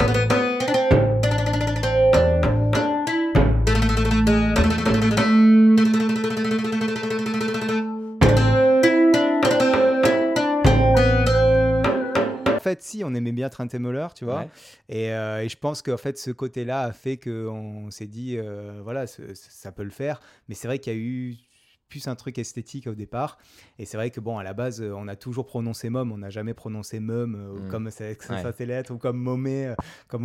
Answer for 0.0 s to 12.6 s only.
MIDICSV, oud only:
0, 0, Header, 1, 2, 480
1, 0, Start_track
1, 0, Tempo, 608519
1, 719, Time_signature, 4, 2, 24, 8
1, 9927, End_track
2, 0, Start_track
2, 0, Title_t, "Oud"
2, 0, Program_c, 0, 24
2, 61, Note_on_c, 0, 59, 57
2, 103, Note_off_c, 0, 59, 0
2, 113, Note_on_c, 0, 59, 69
2, 172, Note_off_c, 0, 59, 0
2, 237, Note_on_c, 0, 59, 82
2, 476, Note_on_c, 0, 60, 74
2, 485, Note_off_c, 0, 59, 0
2, 528, Note_off_c, 0, 60, 0
2, 534, Note_on_c, 0, 62, 61
2, 581, Note_off_c, 0, 62, 0
2, 584, Note_on_c, 0, 60, 73
2, 707, Note_off_c, 0, 60, 0
2, 972, Note_on_c, 0, 62, 77
2, 1026, Note_off_c, 0, 62, 0
2, 1035, Note_on_c, 0, 62, 49
2, 1080, Note_off_c, 0, 62, 0
2, 1090, Note_on_c, 0, 62, 61
2, 1144, Note_off_c, 0, 62, 0
2, 1154, Note_on_c, 0, 62, 58
2, 1200, Note_off_c, 0, 62, 0
2, 1210, Note_on_c, 0, 62, 61
2, 1258, Note_off_c, 0, 62, 0
2, 1267, Note_on_c, 0, 62, 53
2, 1309, Note_off_c, 0, 62, 0
2, 1319, Note_on_c, 0, 62, 61
2, 1376, Note_off_c, 0, 62, 0
2, 1387, Note_on_c, 0, 62, 49
2, 1441, Note_off_c, 0, 62, 0
2, 1445, Note_on_c, 0, 60, 67
2, 1686, Note_off_c, 0, 60, 0
2, 1689, Note_on_c, 0, 62, 77
2, 2160, Note_off_c, 0, 62, 0
2, 2170, Note_on_c, 0, 62, 79
2, 2413, Note_off_c, 0, 62, 0
2, 2422, Note_on_c, 0, 64, 77
2, 2636, Note_off_c, 0, 64, 0
2, 2894, Note_on_c, 0, 57, 92
2, 2949, Note_off_c, 0, 57, 0
2, 2958, Note_on_c, 0, 57, 70
2, 3003, Note_off_c, 0, 57, 0
2, 3013, Note_on_c, 0, 57, 72
2, 3059, Note_off_c, 0, 57, 0
2, 3068, Note_on_c, 0, 57, 63
2, 3121, Note_off_c, 0, 57, 0
2, 3130, Note_on_c, 0, 57, 74
2, 3185, Note_off_c, 0, 57, 0
2, 3194, Note_on_c, 0, 57, 61
2, 3232, Note_off_c, 0, 57, 0
2, 3241, Note_on_c, 0, 57, 69
2, 3299, Note_off_c, 0, 57, 0
2, 3367, Note_on_c, 0, 56, 82
2, 3593, Note_off_c, 0, 56, 0
2, 3596, Note_on_c, 0, 57, 84
2, 3648, Note_off_c, 0, 57, 0
2, 3657, Note_on_c, 0, 57, 60
2, 3700, Note_off_c, 0, 57, 0
2, 3710, Note_on_c, 0, 57, 69
2, 3761, Note_off_c, 0, 57, 0
2, 3771, Note_on_c, 0, 57, 57
2, 3820, Note_off_c, 0, 57, 0
2, 3829, Note_on_c, 0, 57, 65
2, 3887, Note_off_c, 0, 57, 0
2, 3896, Note_on_c, 0, 57, 59
2, 3947, Note_off_c, 0, 57, 0
2, 3957, Note_on_c, 0, 57, 67
2, 4018, Note_off_c, 0, 57, 0
2, 4030, Note_on_c, 0, 56, 59
2, 4075, Note_off_c, 0, 56, 0
2, 4078, Note_on_c, 0, 57, 87
2, 4546, Note_off_c, 0, 57, 0
2, 4555, Note_on_c, 0, 57, 71
2, 4607, Note_off_c, 0, 57, 0
2, 4616, Note_on_c, 0, 57, 52
2, 4675, Note_off_c, 0, 57, 0
2, 4683, Note_on_c, 0, 57, 63
2, 4723, Note_off_c, 0, 57, 0
2, 4732, Note_on_c, 0, 57, 52
2, 4791, Note_off_c, 0, 57, 0
2, 4804, Note_on_c, 0, 57, 54
2, 4847, Note_off_c, 0, 57, 0
2, 4856, Note_on_c, 0, 57, 51
2, 4912, Note_off_c, 0, 57, 0
2, 4920, Note_on_c, 0, 57, 55
2, 4963, Note_off_c, 0, 57, 0
2, 4972, Note_on_c, 0, 57, 49
2, 5013, Note_off_c, 0, 57, 0
2, 5022, Note_on_c, 0, 57, 56
2, 5073, Note_off_c, 0, 57, 0
2, 5083, Note_on_c, 0, 57, 48
2, 5125, Note_off_c, 0, 57, 0
2, 5135, Note_on_c, 0, 57, 52
2, 5185, Note_off_c, 0, 57, 0
2, 5194, Note_on_c, 0, 57, 41
2, 5231, Note_off_c, 0, 57, 0
2, 5241, Note_on_c, 0, 57, 48
2, 5293, Note_off_c, 0, 57, 0
2, 5303, Note_on_c, 0, 57, 47
2, 5362, Note_off_c, 0, 57, 0
2, 5372, Note_on_c, 0, 57, 53
2, 5417, Note_off_c, 0, 57, 0
2, 5427, Note_on_c, 0, 57, 45
2, 5478, Note_off_c, 0, 57, 0
2, 5488, Note_on_c, 0, 57, 52
2, 5537, Note_off_c, 0, 57, 0
2, 5547, Note_on_c, 0, 57, 46
2, 5594, Note_off_c, 0, 57, 0
2, 5604, Note_on_c, 0, 57, 54
2, 5660, Note_off_c, 0, 57, 0
2, 5669, Note_on_c, 0, 57, 42
2, 5717, Note_off_c, 0, 57, 0
2, 5726, Note_on_c, 0, 57, 52
2, 5778, Note_off_c, 0, 57, 0
2, 5788, Note_on_c, 0, 57, 45
2, 5833, Note_off_c, 0, 57, 0
2, 5842, Note_on_c, 0, 57, 60
2, 5891, Note_off_c, 0, 57, 0
2, 5900, Note_on_c, 0, 57, 51
2, 5940, Note_off_c, 0, 57, 0
2, 5949, Note_on_c, 0, 57, 61
2, 5997, Note_off_c, 0, 57, 0
2, 6006, Note_on_c, 0, 57, 55
2, 6053, Note_off_c, 0, 57, 0
2, 6063, Note_on_c, 0, 57, 58
2, 6132, Note_off_c, 0, 57, 0
2, 6489, Note_on_c, 0, 60, 86
2, 6533, Note_off_c, 0, 60, 0
2, 6536, Note_on_c, 0, 62, 69
2, 6592, Note_off_c, 0, 62, 0
2, 6600, Note_on_c, 0, 60, 83
2, 6967, Note_on_c, 0, 64, 94
2, 6977, Note_off_c, 0, 60, 0
2, 7205, Note_off_c, 0, 64, 0
2, 7208, Note_on_c, 0, 62, 87
2, 7428, Note_off_c, 0, 62, 0
2, 7452, Note_on_c, 0, 60, 87
2, 7496, Note_off_c, 0, 60, 0
2, 7499, Note_on_c, 0, 62, 80
2, 7553, Note_off_c, 0, 62, 0
2, 7571, Note_on_c, 0, 60, 88
2, 7929, Note_on_c, 0, 64, 97
2, 7942, Note_off_c, 0, 60, 0
2, 8170, Note_off_c, 0, 64, 0
2, 8173, Note_on_c, 0, 62, 85
2, 8409, Note_off_c, 0, 62, 0
2, 8412, Note_on_c, 0, 60, 86
2, 8651, Note_on_c, 0, 59, 82
2, 8653, Note_off_c, 0, 60, 0
2, 8882, Note_off_c, 0, 59, 0
2, 8885, Note_on_c, 0, 60, 79
2, 9927, Note_off_c, 0, 60, 0
2, 9927, End_track
0, 0, End_of_file